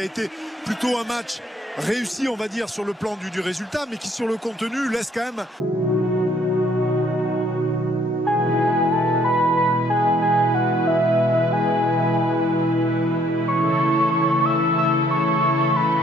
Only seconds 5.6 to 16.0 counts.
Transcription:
<<
  \new Staff \with { instrumentName = "Soft synth lead" } { \time 4/4 \key e \major \tempo 4 = 92 fis'2. r4 | gis''4 a''8 b''8 b''8 gis''8 gis''8 fis''8 | e''4 gis''4. r4. | cis'''4. e'''8 e'''8 cis'''4 b''8 | }
  \new Staff \with { instrumentName = "Analog synth pad" } { \clef bass \time 4/4 \key e \major << { <b, fis fis'>1 | <b, gis b'>1~ | <b, gis b'>1 | <cis a a'>1 | } \\ { <dis dis'>1 | <e e'>1~ | <e e'>1~ | <e e'>1 | } >> }
>>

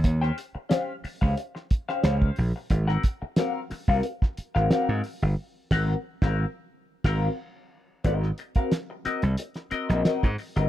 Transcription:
<<
  \new Staff \with { instrumentName = "Clean electric guitar" } { \time 4/4 \key aes \major \tempo 4 = 90 r16 <des' g' c'' g''>16 r8 <des' g' c'' f''>16 r8 <des' g' c'' f''>16 r8. <des' g' c'' f''>16 <des' g' c'' f''>8 r8 | r16 <c' ges' bes' ges''>16 r8 <c' ges' bes' f''>16 r8 <c' ges' bes' f''>16 r8. <c' ges' bes' f''>16 <c' ges' bes' f''>8 r8 | r8 <c' ges' bes' ges''>8 r16 <c' ges' bes' f''>8 r8. <c' ges' bes' f''>8 r4 | <c' ges' bes' ees''>16 r8 <c' ges' bes' f''>16 r8 <c' ges' bes' ees''>16 r8. <c' ges' bes' ees''>16 <c' ges' bes' ees''>16 <c' ges' bes' ees''>16 r8 <c' ges' bes' ees''>16 | }
  \new Staff \with { instrumentName = "Slap bass" } { \clef bass \time 4/4 \key aes \major ees,8 r4 r16 des,16 r4 des,8 bes,,16 r16 | aes,,8 r4 r16 c,16 r8. aes,,16 r16 aes,16 r16 g,,16 | r8 aes,,8 r16 aes,,8 r8. aes,,8 r4 | aes,,8 r4 r16 c,16 r8. bes,,16 r16 aes,16 r16 g,,16 | }
  \new DrumStaff \with { instrumentName = "Drums" } \drummode { \time 4/4 <hh bd>16 sn16 hh8 <hh sn>8 hho16 bd16 hh16 sn16 <hh bd>16 sn16 <hh sn>16 bd16 hho8 | <hh bd>16 sn16 <hh bd>8 <hh sn>8 <hho sn>16 bd16 hh16 <bd sn>16 hh16 sn16 <hh sn>8 hho8 | r8 <cymc bd sn>8 r16 <bd sn>8. r8 <cymc bd sn>8 r4 | <hh bd>16 sn16 hh16 <hh bd>16 <hh sn>8 <hh sn>16 hh16 hh16 <hh sn>16 hh16 <hh sn>16 <hh sn>16 <hh bd>16 hho16 hh16 | }
>>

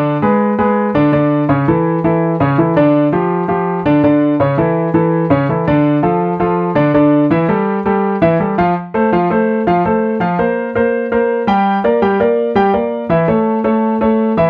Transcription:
\new Staff \with { instrumentName = "Grand piano" } { \time 4/4 \key a \phrygian \tempo 4 = 165 <d d' d''>8 <gis gis' b'>4 <gis gis' b'>4 <d d' d''>8 <d d' d''>4 | <cis cis' cis''>8 <e e' a'>4 <e e' a'>4 <cis cis' cis''>8 <e e' a'>8 <d d' d''>8~ | <d d' d''>8 <f f' g'>4 <f f' g'>4 <d d' d''>8 <d d' d''>4 | <cis cis' cis''>8 <e e' a'>4 <e e' a'>4 <cis cis' cis''>8 <e e' a'>8 <d d' d''>8~ |
<d d' d''>8 <f f' a'>4 <f f' a'>4 <d d' d''>8 <d d' d''>4 | <e e' e''>8 <g g' a'>4 <g g' a'>4 <e e' e''>8 <g g' a'>8 <f f' f''>8 | r8 <a a' c''>8 <f f' f''>8 <a a' c''>4 <f f' f''>8 <a a' c''>4 | <f f' f''>8 <bes bes' c''>4 <bes bes' c''>4 <bes bes' c''>4 <g g' g''>8~ |
<g g' g''>8 <bes bes' d''>8 <g g' g''>8 <bes bes' d''>4 <g g' g''>8 <bes bes' d''>4 | <e e' e''>8 <a a' cis''>4 <a a' cis''>4 <a a' cis''>4 <e e' e''>8 | }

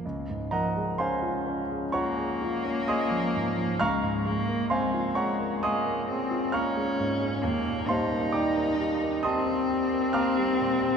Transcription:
<<
  \new Staff \with { instrumentName = "Grand piano" } { \time 4/4 \key bes \phrygian \tempo 4 = 66 r8 <bes' ees'' ges'' bes''>8 <c'' f'' aes'' c'''>4 <des'' ges'' bes'' des'''>4 <ees'' aes'' c''' ees'''>4 | <f'' bes'' des''' f'''>4 <c'' f'' aes'' c'''>8 <des'' ges'' bes'' des'''>8 <ees'' aes'' c''' ees'''>4 <f'' bes'' des''' f'''>4 | r8 <c'' f'' a'' c'''>8 <d'' g'' bes'' d'''>4 <ees'' a'' c''' ees'''>4 <f'' bes'' d''' f'''>4 | }
  \new Staff \with { instrumentName = "Grand piano" } { \time 4/4 \key bes \phrygian des,16 aes,16 f16 aes16 des'16 f'16 des'16 aes'16 f'16 aes'16 f'16 des'16 aes16 f16 aes,16 f16 | des,16 aes,16 aes16 bes16 c'16 f'16 aes'16 bes'16 aes'16 bes'16 aes'16 f'16 bes16 aes16 aes,16 aes16 | ees,16 bes,16 g16 bes16 ees'16 bes'16 g'16 bes'16 g'16 bes'16 g'16 bes'16 bes16 g16 bes,16 g16 | }
  \new Staff \with { instrumentName = "Cello" } { \time 4/4 \key bes \phrygian r2 bes2 | aes8 bes8 aes4 bes8 c'8 des'4 | bes8 ees'4. c'2 | }
>>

